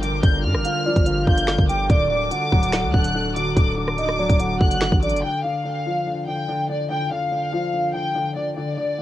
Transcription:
Already playing: G1 D3 F3 G3 D4 F4 A#4 G5
0.02 D3 D6, closed hi-hat
0.23 G1 D3 G6, kick, closed hi-hat
0.44 G2 D3 F6
0.54 G1, cross-stick
0.65 D3 F5, closed hi-hat
0.86 F3 D5
0.96 G1, kick, closed hi-hat
1.06 D3 F5, closed hi-hat
1.27 G1 D3 G6, kick
1.38 closed hi-hat
1.47 D3, finger snap, snare
1.59 G1, kick
1.69 D3 G5 D6, closed hi-hat
1.90 D1 D3 F#4 A4 D5 D6, kick, closed hi-hat
2.10 D3 D6
2.31 D3 F#5, closed hi-hat
2.52 D1 F#3, kick
2.63 closed hi-hat
2.72 D3, finger snap, snare, closed hi-hat
2.84 D2
2.94 D1 D3 F#6, kick
3.04 closed hi-hat
3.15 D3
3.36 D3 D6, closed hi-hat
3.56 D1 D3 D6, kick, closed hi-hat
3.77 D3 D6
3.88 cross-stick
3.98 D3 D#5, closed hi-hat
4.09 cross-stick
4.19 F#3 D5
4.30 D1, kick, closed hi-hat
4.40 D3 F#5, closed hi-hat
4.61 F#1 D3 F#6, kick
4.71 closed hi-hat
4.81 D3, finger snap, snare
4.92 A1, kick
5.02 D3 D5 D6, closed hi-hat
5.09 F#1, closed hi-hat
5.16 closed hi-hat
5.23 D3 G5
5.44 D3 F5
5.65 D3
5.86 F3
6.07 D3
6.27 D3 G5
6.48 D3
6.69 D3 D5
6.90 D3 G5
7.11 D3 F5
7.32 D3
7.52 F3
7.73 D3
7.94 D3 G5
8.15 D3
8.36 D3 D5
8.57 D3 D5
8.77 D3 D5
8.98 D3

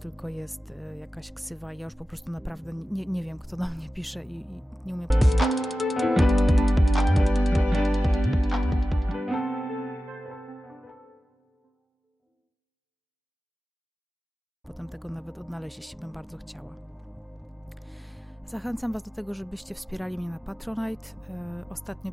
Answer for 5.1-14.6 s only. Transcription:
Already playing: A1 B3 C4 D4 A4 B4 C5
5.12 closed hi-hat
5.21 A1, kick, open hi-hat
5.32 closed hi-hat
5.38 C4, clap, closed hi-hat
5.44 closed hi-hat
5.51 closed hi-hat
5.57 closed hi-hat
5.64 closed hi-hat
5.71 closed hi-hat
5.80 A4, closed hi-hat
5.90 closed hi-hat
5.96 B3 C4, closed hi-hat
6.02 E4
6.16 G1 G3 B3 D4 G4 D5, kick, closed hi-hat
6.22 B4
6.29 closed hi-hat
6.38 closed hi-hat
6.49 G1, kick, closed hi-hat
6.57 D4, closed hi-hat
6.68 closed hi-hat
6.77 G1, kick
6.88 closed hi-hat
6.94 G5, clap, closed hi-hat
7.00 closed hi-hat
7.07 G2, closed hi-hat
7.14 G1 G3 D4, kick, closed hi-hat
7.20 B4
7.26 closed hi-hat
7.36 B3, closed hi-hat
7.46 closed hi-hat
7.52 G1 G3 D4, kick, closed hi-hat
7.58 B4
7.72 G3 D4, closed hi-hat
7.78 B4
7.85 closed hi-hat
7.94 closed hi-hat
8.04 G1, kick, closed hi-hat
8.14 closed hi-hat
8.24 D3, closed hi-hat
8.33 G1, kick
8.44 closed hi-hat
8.50 B3, clap, closed hi-hat
8.56 closed hi-hat
8.63 D2, closed hi-hat
8.72 G1, kick, closed hi-hat
8.82 closed hi-hat
8.92 G1 D4, kick, closed hi-hat
9.02 closed hi-hat
9.08 G3 D4, closed hi-hat
9.14 B4
9.28 C3 B3 C4 A4 A5
9.34 A4
9.69 A4
10.07 C5
10.25 C4 B4
10.31 A4
10.48 C4
10.64 B3 C4
10.70 D4
10.83 C4 A4 B4
10.89 A4
11.64 C4
12.03 A4
12.20 B3 C4
12.26 E4

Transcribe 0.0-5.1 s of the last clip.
tylko jest y, jakaś ksywa. Ja już po prostu naprawdę nie, nie wiem, kto do mnie pisze i, i nie umiem